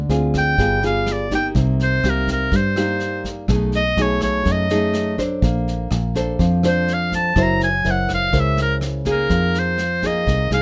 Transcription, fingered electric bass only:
0.09 0.55 D2 medium
0.58 1.51 G1 loud
1.55 2.00 C2 loud
2.04 2.49 C2 medium
2.52 3.45 G2 medium
3.49 3.94 B1 loud
3.97 4.42 B1 medium
4.46 5.39 F#2 loud
5.42 5.87 A#1 loud
5.91 6.36 A#1 medium
6.39 7.32 F2 loud
7.36 7.81 F#1 loud
7.85 8.30 F#1 loud
8.33 9.26 C#2 loud
9.30 10.23 F2 medium
10.27 10.49 C2 medium
10.51 10.62 C2 medium

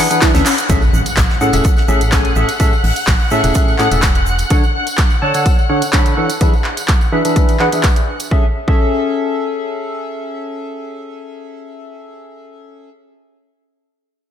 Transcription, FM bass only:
0.34 0.42 D2 medium
0.70 0.86 A1 loud
0.93 1.02 A1 loud
1.17 1.25 A1 loud
1.54 1.61 E1 loud
1.89 2.30 A1 loud
2.36 2.44 A1 medium
2.84 2.92 A1 loud
3.08 3.16 A1 loud
3.44 3.51 E1 medium
3.92 4.44 E1 medium

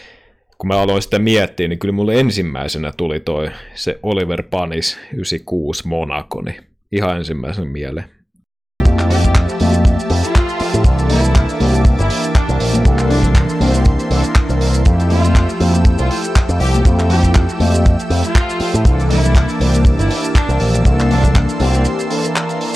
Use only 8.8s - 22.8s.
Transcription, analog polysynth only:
8.85 9.21 F3 medium
8.85 9.21 A3 medium
8.85 9.21 E4 medium
8.85 9.21 G4 loud
9.24 9.58 F3 medium
9.24 9.58 A3 medium
9.24 9.58 E4 medium
9.24 9.58 G4 loud
9.60 10.82 F3 medium
9.60 10.83 A3 medium
9.60 10.83 G4 medium
9.60 10.83 E5 medium
10.85 11.21 E3 medium
10.85 11.21 A#3 medium
10.85 11.21 D4 medium
10.85 11.21 A4 loud
11.24 11.57 E3 medium
11.24 11.58 A#3 medium
11.24 11.58 D4 medium
11.24 11.58 A4 loud
11.60 12.82 E3 medium
11.60 12.83 A#3 medium
11.60 12.83 D4 medium
11.60 12.83 G4 medium
12.85 13.21 E3 medium
12.85 13.21 A#3 medium
12.85 13.21 D4 medium
12.85 13.21 A4 loud
13.24 13.58 E3 medium
13.24 13.58 A#3 medium
13.24 13.58 D4 medium
13.24 13.58 A4 loud
13.60 14.08 E3 medium
13.60 14.08 A#3 medium
13.60 14.08 D4 medium
13.60 14.08 G4 medium
14.10 14.21 E3 loud
14.10 14.21 A#3 medium
14.10 14.21 D4 medium
14.10 14.21 A4 loud
14.23 14.82 E3 medium
14.23 14.83 A#3 medium
14.23 14.83 D4 medium
14.23 14.83 A#4 medium
14.85 15.21 F3 medium
14.85 15.21 A3 medium
14.85 15.21 E4 medium
14.85 15.21 G4 loud
15.24 15.58 F3 medium
15.24 15.58 A3 medium
15.24 15.58 G4 loud
15.24 15.58 E5 medium
15.59 16.82 F3 medium
15.59 16.83 A3 medium
15.59 16.83 E4 medium
15.59 16.83 G4 medium
16.85 17.20 F3 loud
16.85 17.21 A3 medium
16.85 17.21 E4 medium
16.85 17.21 G4 loud
17.24 17.58 F3 medium
17.24 17.58 A3 medium
17.24 17.58 E4 medium
17.24 17.58 G4 loud
17.60 18.82 F3 medium
17.60 18.83 A3 medium
17.60 18.83 G4 medium
17.60 18.83 E5 medium
18.85 19.21 E3 loud
18.85 19.21 A#3 medium
18.85 19.21 D4 medium
18.85 19.21 A4 loud
19.23 19.57 E3 medium
19.23 19.58 A#3 medium
19.23 19.58 D4 medium
19.23 19.58 A4 loud
19.60 20.82 E3 medium
19.60 20.83 A#3 medium
19.60 20.83 D4 medium
19.60 20.83 G4 medium
20.85 21.20 E3 loud
20.85 21.21 A#3 medium
20.85 21.21 D4 medium
20.85 21.21 A4 loud
21.24 21.57 E3 medium
21.24 21.58 A#3 medium
21.24 21.58 D4 medium
21.24 21.58 A4 loud
21.60 22.08 E3 medium
21.60 22.08 A#3 medium
21.60 22.08 D4 medium
21.60 22.08 G4 medium
22.10 22.21 E3 loud
22.10 22.21 A#3 medium
22.10 22.21 D4 medium
22.10 22.21 A4 loud
22.23 22.76 E3 medium
22.23 22.76 A#3 medium
22.23 22.76 D4 medium
22.23 22.76 A#4 medium

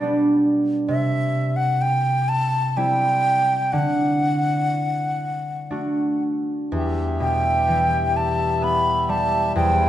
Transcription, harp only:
0.00 0.93 B2 medium
0.00 0.93 G3 soft
0.00 0.94 B3 soft
0.00 2.78 D4 medium
0.88 3.78 C3 medium
2.77 3.78 G3 soft
2.77 5.77 C4 soft
2.77 5.39 E4 soft
3.73 6.78 D3 medium
5.70 9.03 A3 soft
5.70 8.50 D4 soft
5.70 8.15 F#4 soft
6.72 9.54 E2 medium
7.20 9.60 B2 soft
7.68 9.60 E3 soft
8.62 9.88 B3 medium
9.09 9.60 G3 soft
9.55 9.88 E2 medium

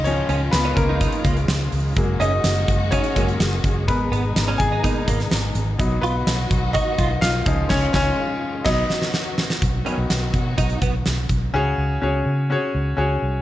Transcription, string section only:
0.00 1.93 D#3 medium
0.00 5.75 G#3 medium
0.00 1.94 C#4 medium
0.00 1.94 F4 medium
1.96 3.86 C#3 medium
1.96 3.86 A#3 medium
1.96 3.86 F#4 medium
3.87 5.77 B2 medium
3.87 5.77 B3 medium
3.87 5.77 D#4 medium
5.78 9.58 D#3 medium
5.78 7.45 F#3 medium
5.78 7.45 B3 medium
5.78 7.45 F#4 medium
7.46 8.65 G#3 medium
7.46 8.65 C#4 medium
7.46 8.65 F4 medium
8.66 9.61 F#3 medium
8.66 9.61 B3 medium
8.66 9.61 F#4 medium
9.62 11.52 D#3 medium
9.62 11.52 F#3 medium
9.62 11.52 B3 medium
9.62 11.52 F#4 medium

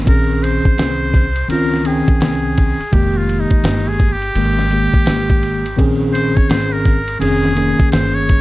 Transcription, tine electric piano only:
0.04 1.25 D#3 medium
0.04 1.26 C4 medium
0.04 1.27 C#4 medium
0.08 1.28 G#4 medium
1.48 1.80 D#3 medium
1.48 1.81 C4 medium
1.48 1.81 C#4 medium
1.48 1.82 F4 medium
1.84 2.77 D#3 medium
1.84 2.78 C4 medium
1.84 2.78 C#4 medium
1.88 2.79 G5 medium
2.92 4.12 D#3 medium
2.92 4.13 G#3 medium
2.92 4.14 A#3 medium
2.92 4.14 G4 medium
4.35 4.66 D#3 medium
4.35 4.67 G#3 medium
4.35 4.68 A#3 medium
4.35 4.68 G4 medium
4.70 5.63 D#3 medium
4.70 5.63 G#3 medium
4.70 5.64 A#3 medium
4.74 5.65 G4 medium
5.76 6.97 D#3 medium
5.76 6.98 C4 medium
5.76 6.99 C#4 medium
5.76 6.99 G#4 loud
7.19 7.51 D#3 medium
7.19 7.52 C4 medium
7.19 7.52 C#4 medium
7.19 7.53 G#4 medium
7.55 8.41 D#3 medium
7.55 8.41 A#3 medium
7.55 8.41 C#4 medium
7.55 8.41 G#4 medium

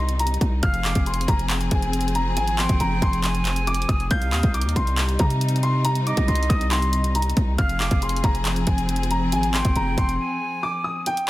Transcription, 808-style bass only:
0.00 0.38 C2 loud
0.41 0.62 C2 loud
0.63 0.94 F1 loud
0.96 1.27 F1 loud
1.28 1.70 F1 loud
1.72 2.38 F1 loud
2.37 2.68 G#1 loud
2.69 2.80 F1 loud
2.80 3.01 F1 loud
3.02 3.86 F1 loud
3.89 4.10 F1 loud
4.11 4.34 C2 loud
4.32 4.43 D#2 loud
4.43 4.67 C2 loud
4.65 4.75 D#2 loud
4.76 5.18 C2 loud
5.19 6.13 C3 loud
6.17 6.28 C2 loud
6.28 6.49 C2 loud
6.50 7.33 C2 loud
7.37 7.58 C2 loud
7.59 7.90 F1 loud
7.91 8.23 F1 loud
8.24 8.66 F1 loud
8.67 9.34 F1 loud
9.32 9.63 G#1 loud
9.65 9.76 F1 loud
9.76 9.97 F1 loud
9.98 10.19 F1 loud

